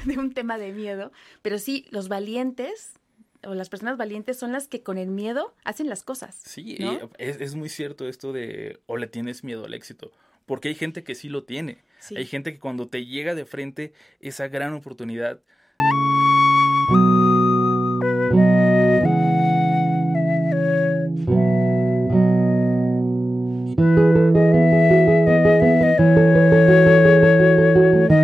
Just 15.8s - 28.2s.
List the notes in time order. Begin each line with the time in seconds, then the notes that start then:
Already playing: C#3 A3 E4 A5
15.91 C#6
16.88 B2 F#3 B3
16.94 D#6
18.01 B4
18.31 B2 F#3 B3
18.36 D#5
19.01 C#3 E3
19.05 G#3 F#5
20.15 E5
20.52 C#5
21.27 B2 F#3
21.32 B3 E5
22.10 B2 F#3
22.15 B3 D#5
23.78 E3 B4
23.97 G#4
24.15 A4
24.33 G#4 D#5
24.52 B3 E5
24.72 G#4
24.90 F#4
25.08 G#4
25.26 B3 D#5
25.45 G#4
25.60 B3 E5
25.81 B4 D#5
25.98 E3 C#5
26.17 A4
26.35 B4
26.52 A4
26.68 F#4
26.86 A4
27.05 G#4
27.23 A4
27.40 F#4
27.58 A4
27.75 F#4
27.93 A3
28.10 D#3 D#5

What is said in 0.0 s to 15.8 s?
un tema de miedo, pero sí, los valientes o las personas valientes son las que con el miedo hacen las cosas. Sí, es, es, muy cierto esto de o le tienes miedo al éxito, porque hay gente que sí lo tiene. Hay gente que cuando te llega de frente esa gran oportunidad,